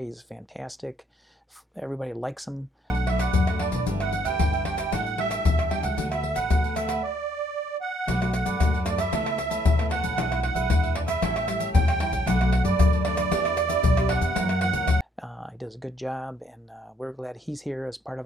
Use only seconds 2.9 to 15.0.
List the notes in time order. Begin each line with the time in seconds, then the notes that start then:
Already playing: B1 B2 F#3 A3 D4 F#5
2.95 muted cavaquinho stroke, pandeiro, shaker
3.07 F#3 A3 D4 A4 B4 D5 E5, pandeiro, tamborim
3.19 A4 B4 D5 F#5, pandeiro, tamborim, shaker
3.33 F#2, pandeiro, shaker, surdo
3.47 F#3 A3 D4 A4 B4 D5, pandeiro, tamborim, shaker
3.59 D4 A4 B4 D5, pandeiro, tamborim
3.72 B2 E3 B3 D4 A4 B4 D5, pandeiro, shaker
3.87 G1 G2 D4 G4 B4 E5, pandeiro, shaker, surdo
4.00 E3 B3 D4 G4 B4 E5 F#5, pandeiro, tamborim, shaker
4.13 muted cavaquinho stroke, pandeiro, shaker
4.24 D2 G4 B4 E5 G5, pandeiro, shaker
4.39 G1 D3 E3 B3 D4, pandeiro, tamborim, shaker, surdo
4.53 G4 B4 E5, pandeiro, shaker
4.65 D4 G4 B4 E5 G5, pandeiro, tamborim
4.77 G4 B4 E5, pandeiro, tamborim, shaker
4.92 A1 A2 G3 D4 E4 A4 E5 F#5 G5, pandeiro, tamborim, shaker, surdo
5.06 muted cavaquinho stroke, pandeiro, shaker
5.17 G3 D4 E4 A4 E5 G5, pandeiro, tamborim
5.29 A4 E5 G5, pandeiro, tamborim, shaker
5.45 E2 E3, pandeiro, shaker, surdo
5.58 A4 E5 G5, pandeiro, tamborim, shaker
5.70 G3 D4 E4 A4 E5 G5, pandeiro, tamborim
5.82 C#2 A4 E5 F#5 G5, pandeiro, shaker
5.97 D2 D3 A3 B3 D4 F#4 A4 B4 F#5, pandeiro, shaker, surdo
6.11 A3 B3 F#4 A4 B4 E5 F#5, pandeiro, tamborim, shaker
6.23 pandeiro
6.35 A1 A4 B4 F#5, pandeiro, shaker
6.50 D2 A2 A3 B3 F#4, pandeiro, tamborim, shaker, surdo
6.63 A4 B4 F#5, pandeiro, shaker
6.75 D4 A4 B4 E5 F#5, pandeiro, tamborim, shaker
6.87 A4 B4 F#5, pandeiro, tamborim, shaker
7.02 D5
7.81 F#5
8.07 B1 B2 A3 D4 F#4 A4 B4 D5, pandeiro, tamborim, shaker, surdo
8.20 A3 D4 F#4 A4 B4 D5, pandeiro, tamborim, shaker
8.33 F#5, muted cavaquinho stroke, pandeiro, tamborim, shaker
8.45 F#2 A4 B4 D5, pandeiro, shaker
8.60 F#2 F#3 A3 D4 F#4, pandeiro, tamborim, shaker, surdo
8.73 A4 B4 D5, pandeiro, shaker
8.85 A3 D4 F#4 A4 B4 D5, pandeiro, tamborim, shaker
8.98 A4 B4 D5 E5, pandeiro, tamborim, shaker
9.12 C#2 C#3 A3 B3 E4 A4 B4 C#5 A5, pandeiro, tamborim, shaker, surdo
9.25 B4 C#5 A5, pandeiro, tamborim, shaker
9.38 muted cavaquinho stroke, pandeiro, tamborim, shaker
9.49 A3 B3 E4 B4 C#5 A5, pandeiro, shaker
9.65 E2 C#3, pandeiro, shaker, surdo
9.77 A3 B3 E4 B4 C#5 A5, pandeiro, tamborim, shaker
9.89 A4 B4 C#5 F#5 A5, pandeiro, tamborim
10.02 A#1 B4 C#5 A5, pandeiro, shaker
10.16 B1 B2 G#3 D4 E4 G#4 B4 E5, pandeiro, tamborim, shaker, surdo
10.30 G#3 D4 E4 G#4 B4 E5, pandeiro, tamborim, shaker
10.42 F#5, muted cavaquinho stroke, pandeiro, tamborim
10.55 B1 G#4 B4 E5, pandeiro, shaker
10.70 E2 B2 G#3 D4 E4, pandeiro, tamborim, shaker, surdo
10.82 G#4 B4 E5, pandeiro, shaker
10.95 D4 G#4 B4 D5 E5, pandeiro, tamborim
11.07 G#4 B4 E5, pandeiro, tamborim, shaker
11.21 A1 A2 G3 C#4 E4 A4 C#5 G5, pandeiro, tamborim, shaker, surdo
11.35 A4 C#5 G5, pandeiro, tamborim, shaker
11.47 G3 C#4 E4, muted cavaquinho stroke, pandeiro, tamborim, shaker
11.59 A4 C#5 G5, pandeiro, shaker
11.74 E2 E3 G5, pandeiro, shaker, surdo
11.87 A4 C#5 G5, pandeiro, tamborim, shaker
11.99 G3 C#4 E4 A4 C#5 G5, pandeiro, tamborim
12.11 A#1 A4 C#5 G5, pandeiro, shaker
12.26 B1 B2 F#3 A3 D4 A4 B4 D5 F#5, pandeiro, tamborim, shaker, surdo
12.39 F#3 A3 D4 A4 B4 D5, pandeiro, tamborim, shaker
12.52 muted cavaquinho stroke, pandeiro, tamborim
12.64 F#2 A4 B4 D5, pandeiro, shaker
12.79 D2 F#2 F#3 A3 D4, pandeiro, tamborim, shaker, surdo
12.92 A4 B4 D5, pandeiro, shaker
13.04 F#3 A3 D4 A4 B4 D5, pandeiro, tamborim
13.17 A4 B4 D5, pandeiro, tamborim, shaker
13.30 E2 E3 B3 D4 G4 B4 E5, pandeiro, tamborim, shaker, surdo
13.44 G4 B4 E5, pandeiro, tamborim, shaker
13.56 muted cavaquinho stroke, pandeiro, tamborim, shaker
13.68 B3 D4 G4 B4 E5, pandeiro, shaker
13.83 B1 B2, pandeiro, shaker, surdo
13.96 B3 D4 G4 B4 E5, pandeiro, tamborim, shaker
14.08 D4 G4 B4 E5 F#5, pandeiro, tamborim
14.21 E2 G4 B4 E5, pandeiro, shaker
14.35 F#2 E3 A#3 C#4 E4 A#4 C#5 F#5, pandeiro, tamborim, shaker, surdo
14.48 A#4 C#5 F#5, pandeiro, tamborim, shaker
14.60 E3 A#3 C#4 F#5, muted cavaquinho stroke, pandeiro, tamborim
14.73 C#2 A#4 C#5 F#5, pandeiro, shaker
14.87 C#2 C#3, pandeiro, tamborim, shaker, surdo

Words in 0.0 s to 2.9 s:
He's fantastic. Everybody likes him.